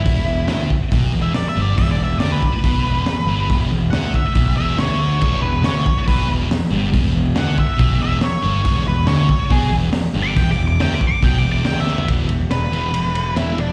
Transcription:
Already playing: E4
0.04 E1 E2, kick, open hi-hat
0.27 E1 E2
0.47 D2 D3, snare, open hi-hat
0.70 kick
0.92 B1 B2, kick, open hi-hat
1.13 E1 E2
1.22 E5
1.34 D5, muted picked electric bass stroke, muted distorted electric guitar stroke, snare, open hi-hat
1.49 E5
1.56 G1 G2
1.61 D5
1.77 E1 E2 E5, kick, open hi-hat
1.91 D5
1.99 E1 E2
2.04 E5
2.18 D2 D3 D5, snare, open hi-hat
2.32 B4
2.42 kick
2.63 B1 B2, kick, open hi-hat
2.83 E1 E2
3.04 muted picked electric bass stroke, muted distorted electric guitar stroke, snare, open hi-hat
3.25 G1 G2
3.49 E1 E2, kick, open hi-hat
3.70 E1 E2
3.90 D2 D3 F#5, snare, open hi-hat
4.14 E5, kick
4.35 B1 B2, kick, open hi-hat
4.56 E1 E2 E5
4.78 D2 D3 C#5, snare, open hi-hat
5.21 E1 E2, kick, crash
5.42 E1 E2 B4
5.62 D2 D3 C#5, snare, open hi-hat
5.86 kick
6.08 B1 B2 B4, kick, open hi-hat
6.28 E1 E2
6.49 muted picked electric bass stroke, muted distorted electric guitar stroke, snare, open hi-hat
6.70 G1 G2
6.92 E1 E2, kick, open hi-hat
7.14 E1 E2
7.35 D2 D3 F#5, snare, open hi-hat
7.58 E5, kick
7.77 B1 B2, kick, open hi-hat
7.99 E1 E2 E5
8.21 C#5, muted distorted electric guitar stroke, muted picked electric bass stroke, snare, open hi-hat
8.42 G1 G2
8.64 E1 E2, kick, open hi-hat
8.85 E1 E2 B4
9.07 D2 D3 C#5, snare, open hi-hat
9.29 kick
9.49 B1 B2 G#4, kick, open hi-hat
9.71 E1 E2
9.92 muted distorted electric guitar stroke, muted picked electric bass stroke, snare, open hi-hat
10.14 G1 G2
10.23 D6
10.36 E1 E2 G5, kick, open hi-hat
10.51 D6
10.57 E1 E2
10.68 D6
10.79 D2 D3 G5, snare, open hi-hat
10.94 D6
11.01 kick
11.08 D6
11.23 B1 B2 G5, kick, open hi-hat
11.38 D6
11.43 E1 E2
11.52 D6
11.64 D2 D3 G5, snare, open hi-hat
11.80 E5
11.87 snare
11.98 floor tom
12.08 E1 E2 B2 E3, kick, ride
12.28 E1, ride
12.50 E1 B4, snare, ride
12.71 E1 E2 B2 E3, ride
12.93 E1, ride
13.15 E1, ride
13.35 E1 E2 B2 E3 E4, snare, ride
13.57 E1 D4, ride

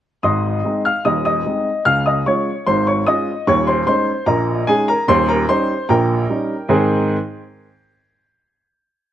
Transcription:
0.23 G#1 G#2 D#5 C6 D#6
0.65 G#3 C4 D#4
0.85 F5 F6
1.05 D#1 D#2 D#5 D#6
1.25 D#5 D#6
1.46 G#3 C4 D#4
1.85 C#2 C#3 F5 F6
2.06 D#5 D#6
2.26 G#3 C#4 F4 C#5 C#6
2.67 G#1 G#2 C5 C6
2.87 C#5 C#6
3.07 G#3 C#4 F4 D#5 D#6
3.47 D#1 D#2 C#5 C#6
3.67 C5 C6
3.87 G#3 C#4 D#4 C5 C6
4.26 A#1 A#2 A#4 D#5 A#5
4.67 G#3 C#4 D#4 G#4 G#5
4.88 A#4 A#5
5.08 D#1 D#2 C5 C6
5.29 A#4 A#5
5.49 G3 C#4 D#4 C5 C6
5.89 A#1 A#2 A#4 G5 A#5
6.30 G3 C#4 D#4
6.69 G#2 D#3 C4 D#4 G#4 C5 G#5

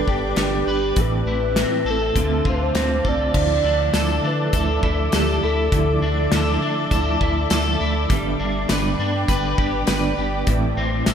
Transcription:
Already playing: G3 D4 A4 B4 D5 G5 D6
0.08 G1 G3 B3 D4 G4, kick
0.36 G1 D3 G3 B3 D4, snare, closed hi-hat
0.41 D4
0.67 G1 G3 B3 D4 G4 B4
0.96 A1 A2 E3 A3 C4 E4 E5 A5 E6, kick, closed hi-hat
1.01 B4
1.25 A1 A3 C4 E4
1.56 E3 A3 C4 E4, snare, closed hi-hat
1.85 A1 C4 E4 A4
1.89 A3 A4
2.15 D2 D3 A3 C4 F4 C5 F5 D6, kick, closed hi-hat
2.20 A4
2.45 D2 A3 C4 F4 C5, kick
2.54 B4
2.63 C5
2.75 D2 D3 A3 C4 F4, snare, closed hi-hat
3.04 C2 A3 C4 F4 A4, kick
3.09 D5
3.34 D2 D3 F3 A3 E4 A4 D5 E5 D6, kick, crash
3.64 D2 A3 D4 E4
3.68 F3
3.94 D2 D3 F3 A3 E4 A4, snare, closed hi-hat, tambourine
4.23 D3 F3 A3 D4 E4 B4
4.53 D2 D3 F3 A3 E4 A4, kick, closed hi-hat
4.82 D2 F3 A3 E4, kick
5.12 D2 D3 F3 A3 E4 G4 A4, snare, closed hi-hat, tambourine
5.42 D2 F3 A3 E4 A4
5.72 D2 D3 F3 A3 E4, kick, closed hi-hat
6.02 D2 A3 D4 E4
6.32 D2 D3 F3 A3 E4 A4, snare, closed hi-hat, tambourine
6.61 D3 F3 A3 D4 E4
6.91 D2 D3 F3 A3 E4 A4, kick, closed hi-hat
7.20 D2 A3 E4, kick
7.25 F3
7.50 D2 D3 F3 A3 E4 A4, snare, closed hi-hat, tambourine
7.80 D2 F3 A3 E4
8.09 G1 G2 D3 G3 B3 D4 B4 D5 G5, kick, closed hi-hat
8.40 G1 G3 B3 D4
8.69 G1 G2 D3 G3 B3 D4 B4, snare, closed hi-hat, tambourine
8.99 G2 G3 B3 D4
9.28 G1 D3 G3 B3 D4 B4, kick, closed hi-hat
9.58 G1 G3 B3 D4 G4, kick
9.87 G1 G2 D3 G3 B3 D4 B4, snare, closed hi-hat, tambourine
10.17 G1 G3 B3 D4 G4
10.46 A1 A2 E3 A3 C4 E4 C5 E5 A5 E6, kick, closed hi-hat
10.77 A1 A3 C4 E4
11.06 A1 A2 E3 A3 C4 E4 A4, snare, closed hi-hat, tambourine

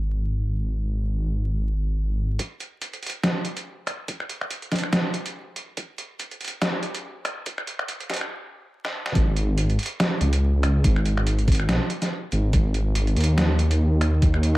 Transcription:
Already playing: G#1
2.39 kick, closed hi-hat
2.60 closed hi-hat
2.82 closed hi-hat
2.93 closed hi-hat
3.03 closed hi-hat
3.06 closed hi-hat
3.10 closed hi-hat
3.24 snare, closed hi-hat
3.45 closed hi-hat
3.57 closed hi-hat
3.87 finger snap, closed hi-hat
4.08 kick, closed hi-hat
4.20 finger snap
4.29 closed hi-hat
4.41 finger snap
4.50 closed hi-hat
4.62 closed hi-hat
4.72 kick, snare, closed hi-hat
4.76 closed hi-hat
4.79 closed hi-hat
4.83 finger snap
4.93 snare, closed hi-hat
5.14 closed hi-hat
5.26 closed hi-hat
5.56 closed hi-hat
5.77 kick, closed hi-hat
5.98 closed hi-hat
6.19 closed hi-hat
6.31 closed hi-hat
6.41 closed hi-hat
6.44 closed hi-hat
6.48 closed hi-hat
6.62 snare, closed hi-hat
6.83 closed hi-hat
6.95 closed hi-hat
7.25 finger snap, closed hi-hat
7.46 kick, closed hi-hat
7.58 finger snap
7.67 closed hi-hat
7.79 finger snap
7.88 closed hi-hat
8.00 closed hi-hat
8.10 kick, snare, closed hi-hat
8.13 closed hi-hat
8.16 closed hi-hat
8.21 finger snap
8.85 snare
9.06 snare
9.15 G#1, kick, closed hi-hat
9.36 closed hi-hat
9.58 closed hi-hat
9.70 closed hi-hat
9.79 closed hi-hat
9.83 closed hi-hat
9.86 closed hi-hat
10.00 snare, closed hi-hat
10.21 C#2, closed hi-hat
10.33 closed hi-hat
10.63 finger snap, closed hi-hat
10.84 G#1, kick, closed hi-hat
10.96 finger snap
11.06 closed hi-hat
11.17 finger snap
11.27 closed hi-hat
11.39 closed hi-hat
11.48 kick, closed hi-hat
11.52 closed hi-hat
11.55 closed hi-hat
11.60 finger snap
11.69 B1, snare, closed hi-hat
11.90 closed hi-hat
12.02 snare, closed hi-hat
12.32 G#1, closed hi-hat
12.53 kick, closed hi-hat
12.74 closed hi-hat
12.95 closed hi-hat
13.07 closed hi-hat
13.16 D#2, closed hi-hat
13.20 closed hi-hat
13.24 closed hi-hat
13.38 snare, closed hi-hat
13.59 closed hi-hat
13.71 closed hi-hat
14.01 finger snap, closed hi-hat
14.22 kick, closed hi-hat
14.34 finger snap
14.43 closed hi-hat

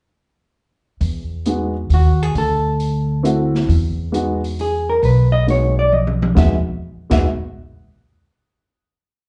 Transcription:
1.01 E2, kick, open hi-hat
1.46 G#3 B3 D#4 F#4, closed hi-hat
1.90 D#2, open hi-hat
1.94 F#4
2.23 G#4
2.35 D2 A4, kick, open hi-hat
2.80 open hi-hat
3.23 A3 C4 E4 F#4, closed hi-hat
3.55 snare
3.68 E2, kick, open hi-hat
4.12 G#3 B3 D#4 F#4, closed hi-hat
4.44 open hi-hat
4.59 G#4, open hi-hat
4.90 A#4
5.03 B1 B4, kick, open hi-hat
5.32 D#5
5.47 G#3 B3 D#4 F#4 C#5, open hi-hat
5.79 D5
5.93 D#5, high tom
6.07 high tom
6.22 high tom
6.35 E2 G#3 B3 D#4 F#4 E5, kick, snare
7.10 E2 G#3 B3 D#4 F#4 E5, kick, snare, crash

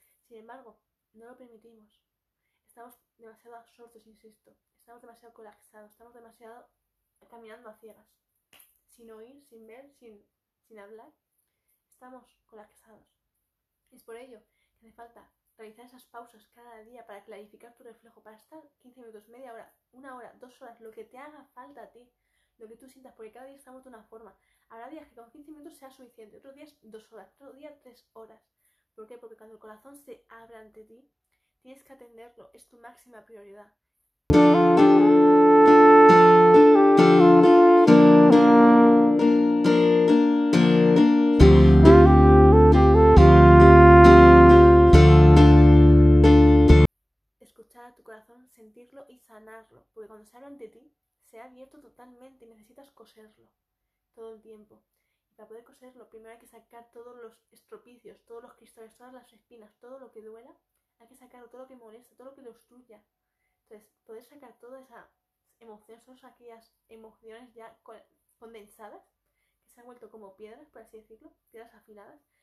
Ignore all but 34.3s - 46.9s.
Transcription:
34.33 D3 F3 D4 F4 A4
34.54 F4
34.77 D3 F3 D4 F4 G4 A4
35.00 A4
35.66 D4 F4 A4
36.09 F3 D4 F4 A4
36.54 D4 F4 A4
36.75 G4
36.97 D3 F3 D4 F4 A4
37.20 F4
37.42 D4 F4 A4
37.87 D3 F3 A#3 D4 A#4
38.30 D3 F3 A#3 D4 A#4
39.19 A#3 D4 A#4
39.64 F3 A#3 D4 A#4
40.08 A#3 D4 A#4
40.53 D3 F3 A#3 D4 A#4
40.96 A#3 D4 A#4
41.39 D2 D3 F3 C4 F4 G4
41.84 D3 F3 C4 F4 G4
42.06 G4
42.53 A4
42.72 C4 F4 G4
42.95 A4
43.16 D2 F3 C4 F4 G4
43.60 C4 F4 G4
44.04 D3 F3 C4 F4 G4
44.49 C4 F4 G4
44.93 D2 D3 F3 D4 F4 A4
45.36 D3 F3 D4 F4 A4
46.24 D4 F4 A4
46.68 D2 F3 D4 F4 A4

